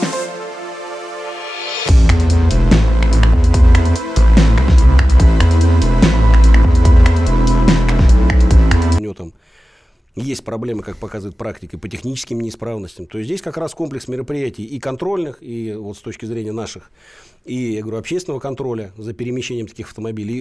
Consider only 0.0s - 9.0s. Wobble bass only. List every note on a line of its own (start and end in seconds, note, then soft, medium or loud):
1.89 2.08 A1 loud
2.09 2.49 E2 loud
2.51 2.70 E1 loud
3.33 3.94 E2 medium
5.20 5.39 A1 loud
5.40 5.80 E2 loud
5.82 6.01 E1 loud
6.64 7.25 E2 loud
7.26 8.08 E1 loud
8.09 8.49 B1 loud
8.51 8.70 A1 loud
8.71 8.98 E2 loud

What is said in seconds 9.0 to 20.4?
него там есть проблемы, как показывает практика, по техническим неисправностям. То есть здесь как раз комплекс мероприятий и контрольных, и вот с точки зрения наших, и, я говорю, общественного контроля за перемещением таких автомобилей.